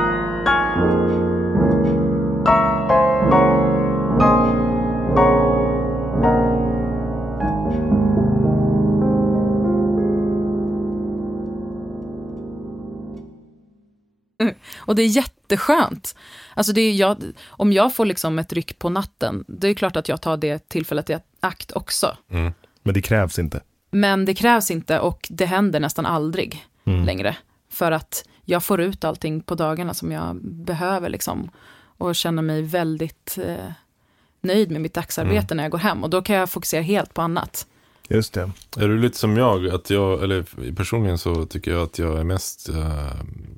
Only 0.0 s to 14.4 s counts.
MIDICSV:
0, 0, Header, 1, 2, 480
1, 0, Start_track
1, 0, Tempo, 818554
1, 976, Time_signature, 3, 2, 24, 8
1, 1948, Tempo, 892857
1, 2428, Tempo, 966184
1, 2908, Tempo, 1058201
1, 3388, Tempo, 1165049
1, 6749, End_track
2, 0, Start_track
2, 0, Title_t, "Grand piano"
2, 0, Program_c, 0, 0
2, 0, Control_c, 0, 64, 127
2, 0, Note_on_c, 0, 32, 38
2, 0, Note_on_c, 0, 53, 34
2, 0, Note_on_c, 0, 58, 34
2, 0, Note_on_c, 0, 63, 35
2, 0, Note_on_c, 0, 70, 31
2, 0, Note_on_c, 0, 82, 50
2, 0, Note_on_c, 0, 84, 53
2, 0, Note_on_c, 0, 87, 53
2, 0, Note_on_c, 0, 89, 50
2, 0, Note_on_c, 0, 90, 53
2, 0, Note_on_c, 0, 92, 53
2, 0, Note_on_c, 0, 94, 62
2, 0, Note_on_c, 0, 96, 66
2, 241, Note_off_c, 0, 87, 0
2, 243, Note_off_c, 0, 82, 0
2, 243, Note_off_c, 0, 90, 0
2, 262, Note_off_c, 0, 94, 0
2, 270, Note_off_c, 0, 92, 0
2, 270, Note_on_c, 0, 92, 65
2, 272, Note_off_c, 0, 89, 0
2, 272, Note_on_c, 0, 89, 52
2, 274, Note_on_c, 0, 85, 52
2, 278, Note_on_c, 0, 80, 50
2, 443, Note_on_c, 0, 41, 36
2, 447, Note_off_c, 0, 53, 0
2, 448, Note_off_c, 0, 32, 0
2, 456, Note_on_c, 0, 53, 36
2, 460, Note_off_c, 0, 58, 0
2, 467, Note_off_c, 0, 63, 0
2, 468, Note_on_c, 0, 58, 34
2, 474, Note_off_c, 0, 70, 0
2, 482, Note_on_c, 0, 63, 35
2, 490, Note_off_c, 0, 89, 0
2, 491, Note_off_c, 0, 85, 0
2, 492, Note_on_c, 0, 68, 35
2, 493, Note_off_c, 0, 80, 0
2, 505, Note_off_c, 0, 92, 0
2, 513, Control_c, 0, 64, 0
2, 515, Note_off_c, 0, 84, 0
2, 518, Note_off_c, 0, 96, 0
2, 620, Control_c, 0, 64, 127
2, 908, Note_on_c, 0, 37, 37
2, 919, Note_on_c, 0, 52, 32
2, 925, Note_off_c, 0, 58, 0
2, 930, Note_off_c, 0, 41, 0
2, 934, Note_on_c, 0, 58, 33
2, 937, Note_off_c, 0, 53, 0
2, 944, Note_on_c, 0, 61, 31
2, 949, Note_off_c, 0, 68, 0
2, 951, Note_off_c, 0, 63, 0
2, 957, Note_on_c, 0, 68, 29
2, 985, Control_c, 0, 64, 0
2, 1068, Control_c, 0, 64, 127
2, 1441, Note_on_c, 0, 88, 70
2, 1450, Note_on_c, 0, 76, 55
2, 1450, Note_on_c, 0, 82, 53
2, 1451, Note_on_c, 0, 85, 56
2, 1677, Note_off_c, 0, 76, 0
2, 1677, Note_off_c, 0, 82, 0
2, 1677, Note_off_c, 0, 85, 0
2, 1689, Note_off_c, 0, 88, 0
2, 1696, Note_on_c, 0, 84, 63
2, 1699, Note_on_c, 0, 72, 48
2, 1700, Note_on_c, 0, 76, 49
2, 1700, Note_on_c, 0, 80, 48
2, 1878, Note_off_c, 0, 37, 0
2, 1887, Note_off_c, 0, 52, 0
2, 1887, Note_on_c, 0, 37, 36
2, 1896, Note_on_c, 0, 52, 29
2, 1902, Note_off_c, 0, 58, 0
2, 1908, Note_off_c, 0, 61, 0
2, 1910, Note_on_c, 0, 58, 28
2, 1915, Note_off_c, 0, 68, 0
2, 1921, Note_on_c, 0, 61, 26
2, 1932, Note_off_c, 0, 72, 0
2, 1932, Note_off_c, 0, 80, 0
2, 1933, Note_off_c, 0, 76, 0
2, 1937, Note_on_c, 0, 68, 27
2, 1943, Note_on_c, 0, 85, 60
2, 1947, Note_on_c, 0, 82, 43
2, 1948, Note_off_c, 0, 84, 0
2, 1948, Note_on_c, 0, 73, 43
2, 1949, Note_on_c, 0, 78, 43
2, 2367, Note_on_c, 0, 34, 35
2, 2380, Note_on_c, 0, 49, 25
2, 2383, Note_off_c, 0, 58, 0
2, 2384, Note_off_c, 0, 37, 0
2, 2389, Note_off_c, 0, 52, 0
2, 2391, Note_on_c, 0, 58, 28
2, 2401, Note_off_c, 0, 61, 0
2, 2404, Note_on_c, 0, 60, 28
2, 2405, Note_off_c, 0, 68, 0
2, 2406, Note_off_c, 0, 73, 0
2, 2406, Note_off_c, 0, 82, 0
2, 2407, Note_off_c, 0, 78, 0
2, 2413, Note_on_c, 0, 68, 26
2, 2420, Note_on_c, 0, 87, 63
2, 2425, Note_off_c, 0, 85, 0
2, 2426, Note_on_c, 0, 75, 54
2, 2426, Note_on_c, 0, 80, 52
2, 2429, Note_on_c, 0, 84, 52
2, 2438, Control_c, 0, 64, 0
2, 2527, Control_c, 0, 64, 127
2, 2842, Note_off_c, 0, 34, 0
2, 2850, Note_on_c, 0, 34, 31
2, 2853, Note_off_c, 0, 49, 0
2, 2860, Note_on_c, 0, 49, 27
2, 2861, Note_off_c, 0, 58, 0
2, 2868, Note_on_c, 0, 58, 27
2, 2873, Note_off_c, 0, 60, 0
2, 2880, Note_on_c, 0, 60, 25
2, 2886, Note_off_c, 0, 68, 0
2, 2887, Note_off_c, 0, 75, 0
2, 2887, Note_off_c, 0, 80, 0
2, 2888, Note_off_c, 0, 84, 0
2, 2894, Note_on_c, 0, 68, 27
2, 2900, Note_on_c, 0, 85, 58
2, 2903, Note_on_c, 0, 82, 44
2, 2904, Note_off_c, 0, 87, 0
2, 2904, Note_on_c, 0, 73, 42
2, 2904, Note_on_c, 0, 78, 41
2, 3332, Note_off_c, 0, 34, 0
2, 3338, Note_on_c, 0, 34, 30
2, 3342, Note_off_c, 0, 49, 0
2, 3348, Note_on_c, 0, 49, 22
2, 3352, Note_off_c, 0, 58, 0
2, 3359, Note_on_c, 0, 58, 23
2, 3361, Note_off_c, 0, 60, 0
2, 3367, Note_off_c, 0, 68, 0
2, 3368, Note_off_c, 0, 73, 0
2, 3368, Note_off_c, 0, 78, 0
2, 3368, Note_off_c, 0, 82, 0
2, 3369, Note_on_c, 0, 60, 23
2, 3377, Note_on_c, 0, 68, 23
2, 3384, Note_off_c, 0, 85, 0
2, 3385, Note_on_c, 0, 82, 42
2, 3388, Note_on_c, 0, 78, 35
2, 3389, Note_on_c, 0, 70, 35
2, 3389, Note_on_c, 0, 75, 38
2, 3835, Note_off_c, 0, 34, 0
2, 3840, Note_off_c, 0, 49, 0
2, 3845, Note_off_c, 0, 58, 0
2, 3850, Note_off_c, 0, 60, 0
2, 3854, Note_off_c, 0, 68, 0
2, 3857, Note_off_c, 0, 70, 0
2, 3857, Note_off_c, 0, 75, 0
2, 3857, Note_off_c, 0, 78, 0
2, 3868, Note_on_c, 0, 80, 37
2, 3872, Note_off_c, 0, 82, 0
2, 3874, Note_on_c, 0, 32, 33
2, 3884, Control_c, 0, 64, 0
2, 3969, Note_on_c, 0, 39, 31
2, 3983, Control_c, 0, 64, 127
2, 4079, Note_on_c, 0, 44, 32
2, 4183, Note_on_c, 0, 48, 26
2, 4294, Note_on_c, 0, 51, 28
2, 4415, Note_on_c, 0, 56, 27
2, 4531, Note_on_c, 0, 60, 31
2, 4664, Note_on_c, 0, 63, 27
2, 4787, Note_on_c, 0, 65, 23
2, 4927, Note_on_c, 0, 68, 25
2, 5199, Note_off_c, 0, 80, 0
2, 5205, Note_off_c, 0, 32, 0
2, 5300, Note_off_c, 0, 39, 0
2, 5410, Note_off_c, 0, 44, 0
2, 5514, Note_off_c, 0, 48, 0
2, 5626, Note_off_c, 0, 51, 0
2, 5746, Note_off_c, 0, 56, 0
2, 5863, Note_off_c, 0, 60, 0
2, 5896, Note_off_c, 0, 65, 0
2, 5898, Note_off_c, 0, 68, 0
2, 5899, Note_off_c, 0, 63, 0
2, 6228, Control_c, 0, 64, 0
2, 6749, End_track
0, 0, End_of_file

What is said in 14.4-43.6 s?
och det är jätteskönt. Alltså det är jag, om jag får liksom ett ryck på natten, det är klart att jag tar det tillfället i akt också. Mm. Men det krävs inte. Men det krävs inte och det händer nästan aldrig Mm. längre. För att jag får ut allting på dagarna som jag behöver liksom. Och känner mig väldigt eh, nöjd med mitt dagsarbete när jag går hem. Och då kan jag fokusera helt på annat. Just det. Är du lite som jag? Att jag eller personligen så tycker jag att jag är mest eh,